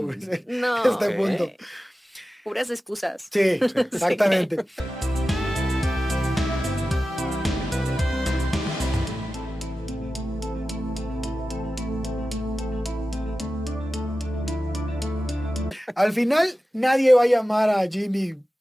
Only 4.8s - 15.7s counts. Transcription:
Already playing: analog synth pad C3 E3 G3 E4 G4, clean electric guitar C4
5.02 analog synth bass C2, clean electric guitar E4 C5, closed hi-hat, shaker
5.15 clean electric guitar C4, shaker
5.29 analog synth bass G1, clean electric guitar G4, tenor saxophone A4, string machine A5, kick, snare, closed hi-hat, shaker
5.55 analog synth bass C2, clean electric guitar C4 E4, closed hi-hat, shaker
5.69 clean electric guitar C4, shaker
5.83 analog synth bass C2, clean electric guitar C4, tenor saxophone G4, string machine G5, kick, closed hi-hat, shaker
5.96 analog synth bass C2
6.10 analog synth bass C2, clean electric guitar E4 C5, closed hi-hat, shaker
6.23 clean electric guitar C4, shaker
6.37 analog synth bass C2, clean electric guitar C4 G4, tenor saxophone E4, string machine E5, kick, snare, closed hi-hat, shaker
6.64 analog synth bass G1, clean electric guitar C4 E4, open hi-hat, shaker
6.77 clean electric guitar C4, shaker
6.91 analog synth bass C2, clean electric guitar C4 G4, analog synth pad D4, tenor saxophone G4, string machine G5, kick, closed hi-hat, shaker
7.18 analog synth bass C2, clean electric guitar E4 C5, closed hi-hat, shaker
7.31 clean electric guitar C4, shaker
7.45 analog synth bass G1, clean electric guitar C4 G4, kick, snare, closed hi-hat, shaker
7.72 analog synth bass C2, clean electric guitar C4 E4, tenor saxophone B4, string machine B5, closed hi-hat, shaker
7.85 clean electric guitar C4, shaker
7.99 analog synth bass C2, clean electric guitar C4, tenor saxophone C5, string machine C6, kick, closed hi-hat, shaker
8.13 analog synth bass C2
8.26 analog synth bass C2, clean electric guitar E4 C5, snare, closed hi-hat, shaker
8.40 clean electric guitar C4, shaker
8.53 analog synth bass C2, clean electric guitar G4, kick, snare, closed hi-hat, high tom, shaker
8.67 high tom
8.80 analog synth bass C2, clean electric guitar C4 E4, open hi-hat, shaker
8.93 clean electric guitar C4, mid tom, shaker
9.07 analog synth bass A1, analog synth pad C3 E3 A3 E4 A4, clean electric guitar A3, closed hi-hat
9.34 clean electric guitar C4 A4, closed hi-hat
9.48 clean electric guitar A3
9.61 clean electric guitar E4, closed hi-hat
9.88 clean electric guitar A3 C4, closed hi-hat
10.02 clean electric guitar A3
10.15 clean electric guitar A3, closed hi-hat
10.42 clean electric guitar C4 A4, closed hi-hat
10.56 clean electric guitar A3
10.69 clean electric guitar A3 E4, closed hi-hat
10.96 clean electric guitar A3 C4, closed hi-hat
11.10 clean electric guitar A3
11.23 clean electric guitar A3 E4, closed hi-hat
11.50 clean electric guitar C4 A4, closed hi-hat
11.64 clean electric guitar A3
11.77 clean electric guitar A3 E4, closed hi-hat
12.04 clean electric guitar A3 C4, closed hi-hat
12.18 clean electric guitar A3
12.31 clean electric guitar A3, closed hi-hat
12.58 clean electric guitar C4 A4, closed hi-hat
12.72 clean electric guitar A3
12.86 clean electric guitar E4, closed hi-hat
13.12 clean electric guitar A3 C4, closed hi-hat
13.26 clean electric guitar A3
13.39 analog synth bass D2, analog synth pad D3 F3 E4, clean electric guitar A3 D4, closed hi-hat
13.67 clean electric guitar D4 D5, closed hi-hat
13.80 clean electric guitar D4
13.93 clean electric guitar A3 A4, closed hi-hat
14.21 clean electric guitar D4, closed hi-hat
14.34 clean electric guitar D4
14.47 clean electric guitar D4 E4, closed hi-hat
14.75 clean electric guitar D4 D5, closed hi-hat
14.88 clean electric guitar D4
15.01 clean electric guitar A3 A4, closed hi-hat
15.29 clean electric guitar D4, closed hi-hat
15.42 clean electric guitar D4
15.56 clean electric guitar A3 D4, closed hi-hat

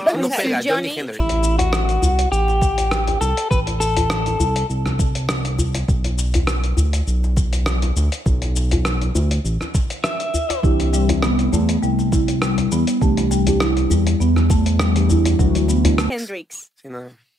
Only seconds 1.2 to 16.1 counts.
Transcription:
Already playing: analog synth bass A1, electric slide guitar E4
1.29 closed hi-hat, djembe tone, shaker
1.43 djembe slap, shaker
1.59 electric slide guitar F#4, closed hi-hat, djembe bass, shaker
1.73 cross-stick, shaker
1.89 closed hi-hat, shaker
2.02 analog synth bass C2, djembe bass, shaker
2.19 closed hi-hat, djembe slap, shaker
2.32 analog synth bass A1, electric slide guitar G4, shaker
2.48 djembe slap, shaker
2.61 kick, djembe slap, shaker
2.78 closed hi-hat, djembe tone, shaker
2.91 cross-stick, shaker
3.07 closed hi-hat, djembe tone, shaker
3.21 analog synth bass C2, electric slide guitar A4, djembe slap, shaker
3.37 closed hi-hat, shaker
3.51 analog synth bass A1, electric slide guitar B4, kick, djembe tone, shaker
3.67 closed hi-hat, djembe tone, shaker
3.80 electric slide guitar A4, djembe slap, shaker
3.97 closed hi-hat, djembe bass, shaker
4.10 cross-stick, shaker
4.26 closed hi-hat, djembe tone, shaker
4.40 analog synth bass C2, djembe bass, shaker
4.56 closed hi-hat, djembe slap, shaker
4.69 analog synth bass C2, shaker
4.86 cross-stick, djembe tone, shaker
4.99 kick, djembe slap, shaker
5.15 closed hi-hat, shaker
5.29 cross-stick, shaker
5.45 closed hi-hat, shaker
5.58 djembe bass, shaker
5.75 closed hi-hat, djembe slap, djembe tone, shaker
5.88 analog synth bass B1, kick, djembe tone, shaker
6.04 closed hi-hat, djembe tone, shaker
6.18 djembe slap, shaker
6.34 closed hi-hat, djembe bass, shaker
6.47 cross-stick, shaker
6.64 closed hi-hat, shaker
6.77 analog synth bass D2, djembe bass, shaker
6.93 closed hi-hat, djembe slap, shaker
7.07 analog synth bass B1, shaker
7.24 djembe slap, shaker
7.36 kick, djembe slap, shaker
7.53 closed hi-hat, djembe tone, shaker
7.66 cross-stick, shaker
7.82 closed hi-hat, djembe tone, shaker
7.96 analog synth bass D2, djembe slap, shaker
8.12 closed hi-hat, shaker
8.26 analog synth bass B1, kick, djembe tone, shaker
8.42 closed hi-hat, djembe tone, shaker
8.56 djembe slap, shaker
8.71 closed hi-hat, djembe bass, shaker
8.85 cross-stick, shaker
9.02 closed hi-hat, djembe tone, shaker
9.15 analog synth bass D2, djembe bass, shaker
9.31 closed hi-hat, djembe slap, shaker
9.44 analog synth bass A1, shaker
9.61 cross-stick, djembe tone, shaker
9.74 kick, djembe slap, shaker
9.90 closed hi-hat, shaker
10.04 electric slide guitar E5, cross-stick, shaker
10.20 closed hi-hat, shaker
10.34 djembe bass, shaker
10.50 closed hi-hat, djembe slap, djembe tone, shaker
10.62 analog synth bass C2, synth keys E3 C4 D4 G4, marimba E4, kick, djembe tone, shaker
10.80 closed hi-hat, djembe tone, shaker
10.93 marimba G3, djembe slap, shaker
11.08 synth keys E3 C4 D4 E4, closed hi-hat, djembe bass, shaker
11.22 marimba B3, cross-stick, shaker
11.39 closed hi-hat, shaker
11.53 analog synth bass E2, marimba A3, djembe bass, shaker
11.69 closed hi-hat, djembe slap, shaker
11.83 analog synth bass C2, marimba G3, shaker
11.99 djembe slap, shaker
12.12 marimba E4, kick, djembe slap, shaker
12.28 closed hi-hat, djembe tone, shaker
12.42 marimba G3, cross-stick, shaker
12.58 closed hi-hat, djembe tone, shaker
12.71 analog synth bass E2, marimba B3, djembe slap, shaker
12.87 closed hi-hat, shaker
13.00 analog synth bass C2, synth keys E3 D4 G4, marimba A3, kick, djembe tone, shaker
13.17 closed hi-hat, djembe tone, shaker
13.31 marimba G3, djembe slap, shaker
13.46 synth keys E3 C4 D4 G4, closed hi-hat, djembe bass, shaker
13.60 marimba E4, cross-stick, shaker
13.77 closed hi-hat, djembe tone, shaker
13.90 analog synth bass E2, marimba G3, djembe bass, shaker
14.07 closed hi-hat, djembe slap, shaker
14.20 analog synth bass E2, marimba B3, shaker
14.36 cross-stick, djembe tone, shaker
14.50 marimba A3, kick, djembe slap, shaker
14.66 closed hi-hat, shaker
14.79 marimba G3, cross-stick, shaker
14.95 synth keys E3 D4 G4, closed hi-hat, shaker
15.10 marimba E4, djembe bass, shaker
15.25 closed hi-hat, djembe slap, djembe tone, shaker
15.38 analog synth bass D2, synth keys E3 A3 D4 F#4, marimba F#3, kick, djembe tone, shaker
15.55 closed hi-hat, djembe tone, shaker
15.68 marimba B3, djembe slap, shaker
15.84 synth keys E3 A3 D4 E4, closed hi-hat, djembe bass, shaker
15.98 marimba A3, cross-stick, shaker

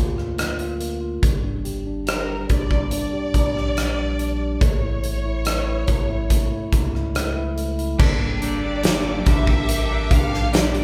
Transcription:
Already playing: sub bass D2, tine electric piano A#3 F4, violin section C5
0.17 tine electric piano F4, cross-stick
0.38 tine electric piano A#3, cross-stick, closed hi-hat
0.59 tine electric piano F4, closed hi-hat
0.80 tine electric piano A#3, closed hi-hat
1.01 tine electric piano F4
1.22 sub bass G1, tine electric piano G3, kick, closed hi-hat
1.44 tine electric piano D4
1.65 tine electric piano G4, closed hi-hat
1.87 tine electric piano D4
2.07 tine electric piano G4, violin section A#4, cross-stick, closed hi-hat
2.29 tine electric piano G3
2.49 sub bass G1, tine electric piano D4, violin section D5, kick, closed hi-hat
2.71 tine electric piano G3, kick
2.91 tine electric piano D4, violin section D5, closed hi-hat
3.13 tine electric piano G4
3.34 sub bass A#1, tine electric piano D4, kick, closed hi-hat
3.55 tine electric piano G4, cross-stick
3.77 tine electric piano D4, cross-stick, closed hi-hat
3.98 tine electric piano G3
4.19 tine electric piano D4, closed hi-hat
4.40 tine electric piano G3
4.61 sub bass A1, tine electric piano A3, violin section C#5, kick, closed hi-hat
4.83 tine electric piano E4
5.03 tine electric piano A3, closed hi-hat
5.25 tine electric piano E4
5.45 tine electric piano A3, cross-stick, closed hi-hat
5.67 tine electric piano E4
5.87 sub bass A1, tine electric piano A3, kick, closed hi-hat
6.10 tine electric piano E4
6.30 tine electric piano A3, kick, closed hi-hat
6.52 tine electric piano E4
6.72 sub bass C#2, tine electric piano A3, kick, closed hi-hat
6.94 tine electric piano E4, cross-stick
7.15 tine electric piano A3, cross-stick, closed hi-hat
7.36 tine electric piano E4
7.57 tine electric piano A3, closed hi-hat
7.78 tine electric piano E4, closed hi-hat
7.99 sub bass G1, clean electric guitar G3 A#3 D4 G4 A4, tine electric piano G3, string section A#3 G5 A5 D6, kick, crash
8.41 clean electric guitar A#3 D4 G4 A4, tine electric piano D4, violin section D5, closed hi-hat
8.62 clean electric guitar D4 G4 A4
8.83 clean electric guitar G3 A#3 D4 G4 A4, tine electric piano G4, snare, closed hi-hat, tambourine
9.25 sub bass A1, clean electric guitar A#3 D4 G4 A4, tine electric piano D4, violin section E5, kick, closed hi-hat
9.47 clean electric guitar D4 G4 A4, kick
9.69 tine electric piano A#4, closed hi-hat
9.89 clean electric guitar D4 G4 A4
10.10 sub bass A#1, clean electric guitar A#3 D4 G4 A4, tine electric piano D4, violin section F5, kick, closed hi-hat
10.34 snare
10.52 clean electric guitar G3 A#3 D4 G4 A4, tine electric piano G4, violin section D5, snare, closed hi-hat, tambourine
10.74 closed hi-hat

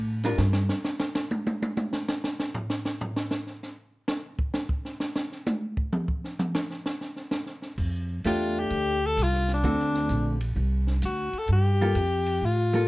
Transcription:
Already playing: upright bass A2
0.24 hollow-body jazz guitar G3 D4 F4 A#4, snare, ride
0.38 upright bass G2, snare
0.53 snare
0.69 snare
0.84 snare, hi-hat pedal
1.00 snare
1.15 snare
1.31 high tom
1.47 high tom
1.62 high tom
1.77 hi-hat pedal, high tom
1.93 snare
2.08 snare
2.24 snare
2.40 snare
2.54 floor tom
2.70 snare, hi-hat pedal
2.85 snare
3.01 floor tom
3.16 snare
3.31 snare
3.47 snare
3.63 snare, hi-hat pedal
4.08 snare
4.39 kick
4.54 snare, hi-hat pedal
4.69 kick
4.85 snare
5.00 snare
5.16 snare
5.32 snare
5.46 hi-hat pedal, high tom
5.77 kick
5.93 mid tom
6.08 kick
6.24 snare
6.39 hi-hat pedal, mid tom
6.55 snare
6.71 snare
6.86 snare
7.01 snare
7.16 snare
7.31 snare, hi-hat pedal
7.46 snare
7.62 snare
7.78 upright bass F2, kick, crash
8.24 upright bass E2, hollow-body jazz guitar A3 D4 G4, alto saxophone F4, kick, hi-hat pedal, ride
8.59 alto saxophone G4
8.70 upright bass D2, kick, ride
9.06 alto saxophone A4
9.17 upright bass C2, kick, hi-hat pedal, ride
9.23 alto saxophone F4
9.33 snare
9.48 snare, ride
9.54 alto saxophone D4
9.63 upright bass D2, hollow-body jazz guitar D3 A3 C4 F#4, kick, ride
9.79 snare
9.94 snare
10.09 upright bass A#1, kick, hi-hat pedal, ride
10.41 ride
10.56 upright bass C2, kick
10.87 snare
11.02 upright bass D2, alto saxophone F#4, kick, hi-hat pedal, ride
11.33 muted upright bass stroke, ride
11.38 alto saxophone A4
11.48 upright bass G2, kick, ride
11.52 alto saxophone G4
11.81 hollow-body jazz guitar G3 A#3 F4 A4
11.95 upright bass F2, kick, hi-hat pedal, ride
12.26 ride
12.41 upright bass A2, kick
12.45 alto saxophone F4
12.73 hollow-body jazz guitar G3 A#3 F4 A4

